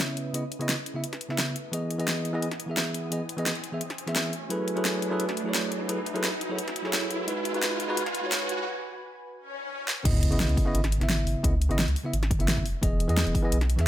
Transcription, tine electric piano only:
0.00 0.31 C#3 medium
0.00 0.32 B3 medium
0.00 0.33 E4 medium
0.00 0.34 E5 medium
0.33 0.42 C#3 medium
0.33 0.43 B3 medium
0.33 0.43 E4 medium
0.33 0.44 D#5 medium
0.59 0.73 C#3 medium
0.59 0.74 B3 medium
0.59 0.74 E4 medium
0.59 0.74 D#5 loud
0.94 1.03 C#3 medium
0.94 1.03 B3 medium
0.94 1.03 E4 medium
0.94 1.04 E5 medium
1.29 1.54 C#3 medium
1.29 1.54 B3 medium
1.29 1.55 E4 medium
1.29 1.55 E5 medium
1.72 1.97 E3 medium
1.72 1.97 B3 medium
1.72 1.97 G#4 medium
1.72 1.98 D#5 medium
1.98 2.31 E3 medium
1.98 2.32 B3 medium
1.98 2.32 G#4 medium
1.98 2.32 D#5 loud
2.33 2.47 E3 loud
2.33 2.47 B3 medium
2.33 2.47 G#4 medium
2.33 2.48 D#5 loud
2.66 3.08 E3 medium
2.66 3.09 B3 medium
2.66 3.10 G#4 medium
2.71 3.11 E5 medium
3.10 3.20 E3 medium
3.10 3.20 B3 medium
3.10 3.21 G#4 medium
3.10 3.21 D#5 medium
3.37 3.51 E3 medium
3.37 3.51 B3 medium
3.37 3.52 G#4 medium
3.37 3.52 D#5 loud
3.72 3.80 E3 medium
3.72 3.81 B3 medium
3.72 3.81 G#4 medium
3.72 3.81 E5 medium
4.07 4.32 E3 medium
4.07 4.32 B3 medium
4.07 4.32 G#4 medium
4.07 4.33 E5 medium
4.49 4.74 F#3 medium
4.49 4.74 E4 medium
4.49 4.75 G#4 medium
4.49 4.75 A4 medium
4.49 4.75 B4 medium
4.76 5.09 F#3 medium
4.76 5.09 E4 medium
4.76 5.09 G#4 medium
4.76 5.10 A4 medium
4.76 5.10 B4 medium
5.10 5.24 F#3 loud
5.10 5.24 E4 medium
5.10 5.25 G#4 medium
5.10 5.25 A4 medium
5.10 5.25 B4 loud
5.44 5.86 F#3 medium
5.44 5.87 E4 medium
5.44 5.87 G#4 medium
5.44 5.88 A4 medium
5.49 5.88 C#5 medium
5.88 5.97 F#3 medium
5.88 5.98 E4 medium
5.88 5.98 G#4 medium
5.88 5.98 A4 medium
5.88 5.99 B4 medium
6.14 6.28 F#3 loud
6.14 6.28 E4 medium
6.14 6.29 G#4 medium
6.14 6.29 A4 medium
6.14 6.29 B4 loud
6.49 6.58 F#3 medium
6.49 6.58 E4 medium
6.49 6.58 G#4 medium
6.49 6.59 A4 medium
6.49 6.59 C#5 medium
6.82 7.25 F#3 medium
6.82 7.25 E4 medium
6.82 7.26 G#4 medium
6.82 7.26 A4 medium
6.87 7.27 C#5 medium
7.27 7.52 G#3 medium
7.27 7.52 D#4 medium
7.27 7.52 F#4 medium
7.27 7.53 B4 medium
7.53 7.86 G#3 medium
7.53 7.87 D#4 medium
7.53 7.87 F#4 medium
7.53 7.87 B4 loud
7.88 8.01 G#3 loud
7.88 8.02 D#4 medium
7.88 8.02 F#4 medium
7.88 8.03 B4 loud
8.21 8.64 G#3 medium
8.21 8.64 D#4 medium
8.21 8.65 F#4 medium
8.26 8.66 C#5 medium
10.04 10.29 C#3 medium
10.04 10.29 B3 medium
10.04 10.30 E4 medium
10.04 10.30 D#5 medium
10.30 10.64 C#3 medium
10.30 10.64 B3 medium
10.30 10.64 E4 medium
10.30 10.65 D#5 loud
10.65 10.79 C#3 loud
10.65 10.79 B3 medium
10.65 10.80 E4 medium
10.65 10.80 D#5 loud
10.99 11.41 C#3 medium
10.99 11.42 B3 medium
10.99 11.42 E4 medium
11.03 11.43 E5 medium
11.43 11.52 C#3 medium
11.43 11.53 B3 medium
11.43 11.53 E4 medium
11.43 11.53 D#5 medium
11.69 11.83 C#3 loud
11.69 11.83 B3 medium
11.69 11.84 E4 loud
11.69 11.84 D#5 loud
12.04 12.12 C#3 medium
12.04 12.13 B3 medium
12.04 12.13 E4 medium
12.04 12.14 E5 medium
12.39 12.64 C#3 medium
12.39 12.64 B3 medium
12.39 12.65 E4 medium
12.39 12.65 E5 medium
12.82 13.06 E3 medium
12.82 13.07 B3 medium
12.82 13.07 G#4 medium
12.82 13.08 D#5 medium
13.08 13.41 E3 medium
13.08 13.42 B3 medium
13.08 13.42 G#4 medium
13.08 13.42 D#5 loud
13.42 13.56 E3 loud
13.42 13.57 B3 medium
13.42 13.57 G#4 medium
13.42 13.58 D#5 loud
13.76 13.87 E3 medium
13.76 13.87 B3 medium
13.76 13.87 G#4 medium
13.81 13.87 E5 medium

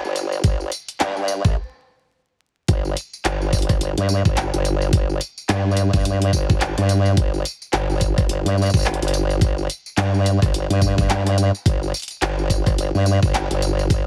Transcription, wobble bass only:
0.05 0.43 G1 loud
0.44 0.70 G1 loud
1.00 1.42 G2 loud
1.45 1.56 A#1 loud
2.69 2.95 G1 loud
3.25 3.79 G1 medium
3.81 3.95 G1 loud
3.98 4.23 G2 loud
4.25 4.51 G1 loud
4.54 4.91 G1 medium
4.93 5.19 G1 medium
5.49 5.91 G2 medium
5.94 6.31 G2 loud
6.33 6.75 G1 loud
6.78 7.16 G2 medium
7.17 7.43 G1 loud
7.73 8.28 G1 medium
8.29 8.43 G1 loud
8.45 8.71 G2 loud
8.74 8.99 G1 loud
9.02 9.40 G1 loud
9.41 9.68 G1 medium
9.97 10.39 G2 medium
10.42 10.68 G1 loud
10.70 11.52 G2 loud
11.66 11.92 G1 loud
12.22 12.76 G1 loud
12.78 12.92 G1 loud
12.95 13.20 G2 loud
13.23 13.48 G1 loud
13.51 13.88 G1 loud
13.90 14.07 G1 loud

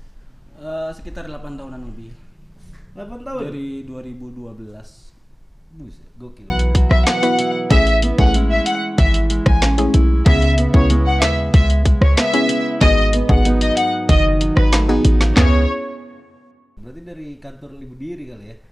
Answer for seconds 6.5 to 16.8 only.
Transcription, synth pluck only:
7.22 7.43 B3 medium
7.22 7.43 E4 medium
7.22 7.43 F#4 medium
7.22 7.43 B4 medium
7.70 7.91 A3 medium
7.70 7.91 C#4 medium
7.70 7.91 E4 medium
7.70 7.91 G#4 loud
8.18 8.39 A3 medium
8.18 8.39 C#4 medium
8.18 8.39 E4 medium
8.18 8.39 G#4 medium
9.78 9.98 A3 medium
9.78 9.99 C#4 medium
9.78 9.99 E4 medium
9.78 9.99 G#4 medium
10.26 10.46 B3 loud
10.26 10.47 C#4 medium
10.26 10.47 E4 medium
10.26 10.47 G#4 loud
10.74 10.94 B3 medium
10.74 10.94 C#4 medium
10.74 10.94 E4 medium
10.74 10.95 G#4 medium
12.33 12.54 B3 medium
12.33 12.54 C#4 medium
12.33 12.54 E4 medium
12.33 12.54 G#4 medium
12.81 13.02 B3 medium
12.81 13.02 D#4 medium
12.81 13.02 F#4 medium
12.81 13.02 G#4 loud
13.29 13.50 B3 medium
13.29 13.50 D#4 medium
13.29 13.50 F#4 medium
13.29 13.50 G#4 medium
14.89 15.09 B3 medium
14.89 15.09 D#4 medium
14.89 15.09 F#4 medium
14.89 15.10 G#4 medium
15.36 15.60 B3 medium
15.36 15.60 C#4 medium
15.36 15.61 E4 medium
15.36 15.61 G#4 medium

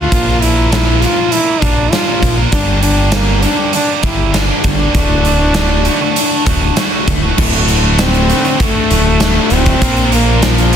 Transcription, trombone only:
0.00 0.44 F4 loud
0.42 0.72 E4 loud
0.73 1.03 E4 medium
1.02 1.33 F4 loud
1.32 1.63 E4 loud
1.62 1.93 D4 medium
1.92 2.38 F4 loud
2.52 2.81 D4 medium
2.83 3.11 D4 medium
3.13 3.44 A#3 medium
3.43 3.74 D4 medium
3.75 3.96 D4 medium
3.96 4.05 D4 medium
4.03 4.37 E4 medium
4.64 6.73 D4 loud
8.00 8.66 C4 medium
8.64 9.56 A3 medium
9.54 10.12 C4 medium
10.14 10.43 A#3 medium
10.44 10.75 F3 loud

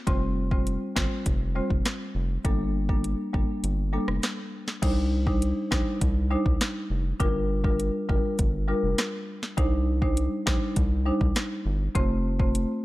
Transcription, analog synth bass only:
0.07 0.78 F1 loud
0.96 1.08 G1 loud
1.26 1.61 F1 loud
1.70 1.82 F1 medium
2.15 2.38 F1 medium
2.45 3.15 G1 loud
3.34 3.46 G1 medium
3.64 3.98 G1 loud
4.08 4.20 F1 medium
4.82 5.53 C2 loud
5.72 5.83 A#1 loud
6.01 6.36 C2 loud
6.46 6.57 C2 medium
6.90 7.14 F1 loud
7.20 7.91 G1 loud
8.09 8.21 G1 loud
8.39 8.74 G1 loud
8.83 8.95 F1 medium
9.58 10.28 C2 loud
10.47 10.58 A#1 loud
10.77 11.11 C2 loud
11.21 11.33 C2 medium
11.66 11.89 G1 loud
11.95 12.66 F1 loud

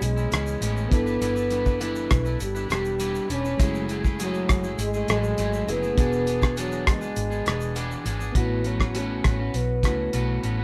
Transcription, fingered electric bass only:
0.01 0.26 B1 medium
0.32 0.56 C#2 medium
0.61 0.85 A1 medium
0.91 1.15 G1 medium
1.21 2.07 G1 loud
2.11 2.35 B1 medium
2.40 2.64 G1 medium
2.70 3.18 E1 medium
3.29 3.53 E1 medium
3.59 4.45 F#1 loud
4.50 4.73 F#1 medium
4.78 5.02 G#1 medium
5.08 5.32 A1 medium
5.38 5.62 G#1 medium
5.67 5.91 F#1 medium
5.98 6.87 E1 loud
6.87 7.11 F#1 medium
7.16 7.40 G#1 medium
7.46 7.94 E1 medium
8.05 8.29 G#1 medium
8.35 9.20 A1 medium
9.25 9.48 A1 medium
9.54 9.83 B1 medium
9.83 10.07 C#2 medium
10.14 10.37 B1 medium
10.44 10.63 A1 medium

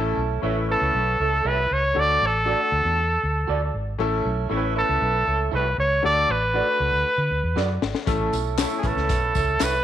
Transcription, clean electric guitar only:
0.43 0.54 A4 medium
0.43 0.54 C#5 medium
0.43 0.55 E5 medium
1.44 1.56 A4 medium
1.44 1.56 C#5 loud
1.44 1.57 E5 medium
2.46 2.58 F#4 medium
2.46 2.58 A4 loud
2.46 2.59 D5 medium
3.47 3.59 F#4 medium
3.47 3.60 A4 medium
3.47 3.60 D5 loud
4.49 4.61 E4 medium
4.49 4.62 A4 medium
4.49 4.62 C#5 medium
5.52 5.63 E4 medium
5.52 5.64 A4 medium
5.52 5.64 C#5 medium
6.54 6.66 F#4 medium
6.54 6.66 A4 medium
6.54 6.66 D5 medium
7.56 7.67 F#4 medium
7.56 7.68 A4 medium
7.56 7.68 D5 medium
8.59 8.70 E4 medium
8.59 8.70 A4 medium
8.59 8.71 C#5 medium
9.60 9.71 E4 medium
9.60 9.72 A4 medium
9.60 9.72 C#5 medium

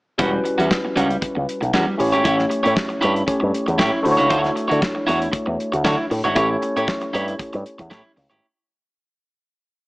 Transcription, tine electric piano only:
0.18 1.95 G3 medium
0.18 1.96 C#4 medium
0.18 1.96 E4 medium
0.18 1.96 F#4 medium
0.18 1.97 B4 medium
1.98 3.24 A3 medium
1.98 3.25 C#4 medium
1.98 3.25 E4 medium
1.98 3.25 G4 medium
1.98 3.26 C#5 medium
3.26 4.01 A3 medium
3.26 4.05 C#4 medium
3.26 4.03 E4 soft
3.26 4.05 G4 medium
3.26 4.05 C#5 medium
4.03 6.06 A3 medium
4.03 6.06 D4 medium
4.03 6.06 E4 medium
4.03 6.07 F#4 medium
4.03 4.12 C5 medium
4.12 6.10 C#5 medium
6.35 8.38 A3 medium
6.35 8.38 C#4 medium
6.35 8.39 E4 medium
6.35 8.39 G4 medium
6.35 8.39 C#5 medium

